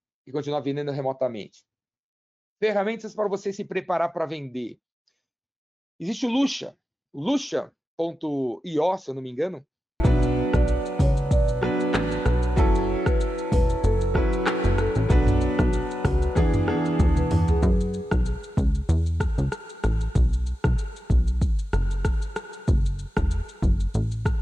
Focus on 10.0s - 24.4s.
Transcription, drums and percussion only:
10.05 kick, shaker
10.23 shaker
10.54 kick, cross-stick, shaker
10.68 shaker
10.86 shaker
10.99 kick, open hi-hat, shaker
11.17 shaker
11.31 kick, shaker
11.48 shaker
11.63 cross-stick
11.80 shaker
11.94 cross-stick, clap, shaker
12.11 shaker
12.25 cross-stick, shaker
12.43 shaker
12.57 kick, shaker
12.75 shaker
13.06 kick, cross-stick, shaker
13.20 shaker
13.38 shaker
13.52 kick, open hi-hat, shaker
13.69 shaker
13.84 shaker
14.01 shaker
14.15 kick, cross-stick
14.33 shaker
14.47 cross-stick, clap, shaker
14.64 shaker
14.78 cross-stick, shaker
14.95 shaker
15.10 kick, shaker
15.27 mid tom, shaker
15.41 shaker
15.59 kick, cross-stick, shaker
15.73 shaker
15.91 shaker
16.05 kick, cross-stick, open hi-hat, shaker
16.22 shaker
16.36 kick, shaker
16.53 mid tom, shaker
16.68 cross-stick
16.85 shaker
16.99 kick, high tom, shaker
17.17 mid tom, shaker
17.31 mid tom, open hi-hat
17.48 floor tom, shaker
17.63 kick, shaker
17.80 shaker
17.94 shaker
18.11 kick, cross-stick, shaker
18.26 shaker
18.43 shaker
18.57 kick, shaker
18.75 shaker
18.89 shaker
19.06 shaker
19.20 kick, cross-stick, shaker
19.38 shaker
19.52 cross-stick, shaker
19.69 shaker
19.84 cross-stick, shaker
20.01 shaker
20.15 kick, shaker
20.33 shaker
20.46 shaker
20.64 kick, cross-stick, shaker
20.78 shaker
20.96 shaker
21.10 kick, shaker
21.27 shaker
21.42 kick, shaker
21.59 shaker
21.73 cross-stick, shaker
21.91 shaker
22.05 kick, cross-stick, shaker
22.22 shaker
22.36 cross-stick, shaker
22.53 shaker
22.68 kick, shaker
22.86 shaker
22.99 shaker
23.17 kick, cross-stick, shaker
23.31 shaker
23.49 shaker
23.62 kick, shaker
23.80 shaker
23.94 shaker
24.11 shaker
24.25 kick, cross-stick, shaker

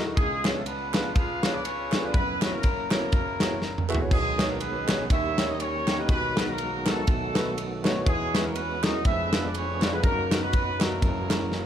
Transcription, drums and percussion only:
0.17 kick, ride bell
0.45 snare, clap, ride bell
0.66 ride bell
0.94 snare, clap, ride bell
1.15 kick, ride bell
1.43 snare, clap, ride bell
1.65 ride bell
1.92 snare, clap, ride bell
2.14 kick, ride bell
2.42 snare, clap, ride bell
2.63 kick, ride bell
2.91 snare, clap, ride bell
3.12 kick, ride bell
3.40 snare, clap, ride bell
3.62 snare
3.78 mid tom
3.89 clap
3.94 floor tom
4.11 kick, crash
4.39 snare, clap, ride bell
4.60 ride bell
4.88 snare, clap, ride bell
5.10 kick, ride bell
5.38 snare, clap, ride bell
5.60 ride bell
5.88 snare, clap, ride bell
6.09 kick, ride bell
6.37 snare, clap, ride bell
6.58 ride bell
6.86 snare, clap, ride bell
7.07 kick, ride bell
7.35 snare, clap, ride bell
7.58 ride bell
7.85 snare, clap, ride bell
8.06 kick, ride bell
8.35 snare, clap, ride bell
8.55 ride bell
8.83 snare, clap, ride bell
9.05 kick, ride bell
9.33 snare, clap, ride bell
9.54 ride bell
9.82 snare, clap, ride bell
10.03 kick, ride bell
10.32 snare, clap, ride bell
10.53 kick, ride bell
10.81 snare, clap, ride bell
11.02 kick, ride bell
11.30 snare, clap, ride bell
11.52 snare

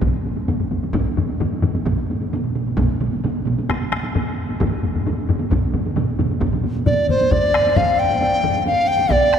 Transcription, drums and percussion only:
0.02 taiko, taiko low-mid, taiko high
0.25 taiko high
0.37 taiko high
0.48 taiko low-mid, taiko high
0.60 taiko low-mid
0.71 taiko low-mid, taiko high
0.83 taiko low-mid, taiko high
0.93 taiko, taiko low-mid, taiko high
1.17 taiko low-mid, taiko high
1.29 taiko high
1.40 taiko low-mid, taiko high
1.63 taiko low-mid, taiko high
1.75 taiko high
1.86 taiko, taiko mid, taiko high
2.10 taiko high
2.22 taiko high
2.32 taiko mid, taiko high
2.44 taiko mid
2.55 taiko mid, taiko high
2.67 taiko mid
2.77 taiko, taiko mid, taiko high
3.01 taiko mid, taiko high
3.13 taiko high
3.24 taiko mid, taiko high
3.47 taiko mid, taiko high
3.59 taiko high
3.69 taiko rim, taiko, taiko high
3.92 taiko rim, taiko high
4.04 taiko high
4.15 taiko low-mid, taiko high
4.50 taiko high
4.60 taiko, taiko low-mid, taiko high
4.83 taiko low-mid, taiko high
4.95 taiko low-mid, taiko high
5.06 taiko low-mid, taiko high
5.29 taiko low-mid, taiko high
5.40 taiko high
5.51 taiko, taiko low-mid, taiko mid, taiko high
5.74 taiko low-mid, taiko mid, taiko high
5.86 taiko high
5.96 taiko low-mid, taiko mid, taiko high
6.19 taiko low-mid, taiko mid, taiko high
6.30 taiko high
6.40 taiko, taiko low-mid, taiko mid, taiko high
6.53 taiko low-mid, taiko mid
6.63 taiko low-mid, taiko mid, taiko high
6.76 taiko high
6.86 taiko low-mid, taiko mid, taiko high
7.09 taiko low-mid, taiko mid, taiko high
7.21 taiko high
7.31 taiko, taiko low-mid, taiko high
7.54 taiko rim
7.66 taiko high
7.76 taiko low-mid, taiko high
8.10 taiko high
8.21 taiko high
8.43 taiko low-mid, taiko high
8.55 taiko high
8.66 taiko high
8.99 taiko high
9.10 taiko, taiko mid, taiko high
9.33 taiko rim

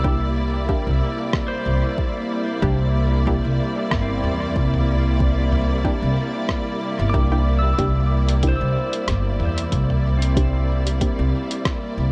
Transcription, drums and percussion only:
0.04 kick
0.69 kick
1.33 kick, cross-stick
1.98 kick
2.62 kick
3.27 kick
3.91 kick, cross-stick
4.24 mid tom
4.56 kick
4.74 mid tom
5.20 kick
5.52 mid tom
5.85 kick
6.49 kick, cross-stick
7.14 kick
7.79 kick, closed hi-hat
8.29 closed hi-hat
8.43 kick, closed hi-hat
8.93 closed hi-hat
9.08 kick, cross-stick, closed hi-hat
9.40 mid tom
9.58 closed hi-hat
9.72 kick, closed hi-hat
9.90 mid tom
10.22 closed hi-hat
10.37 kick, closed hi-hat
10.87 closed hi-hat
11.01 kick, closed hi-hat
11.51 closed hi-hat
11.65 kick, cross-stick, closed hi-hat

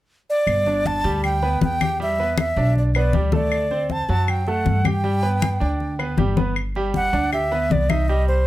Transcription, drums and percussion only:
0.47 high conga, claves
0.66 high conga
0.85 high conga
1.04 high conga
1.24 high conga, claves
1.42 high conga
1.61 high conga
1.81 high conga, claves
2.00 high conga
2.18 high conga
2.38 high conga, claves
2.56 high conga
2.76 high conga
2.94 high conga, claves
3.13 high conga
3.32 high conga
3.52 high conga, claves
3.71 high conga
3.90 high conga
4.08 high conga
4.28 high conga, claves
4.47 high conga
4.66 high conga
4.85 high conga, claves
5.04 high conga
5.23 high conga
5.42 high conga, claves
5.62 high conga
5.80 high conga
5.99 high conga, claves
6.18 high conga
6.37 high conga
6.56 high conga, claves
6.75 high conga
6.94 high conga
7.14 high conga
7.33 high conga, claves
7.52 high conga
7.71 high conga
7.90 high conga, claves
8.09 high conga
8.29 high conga

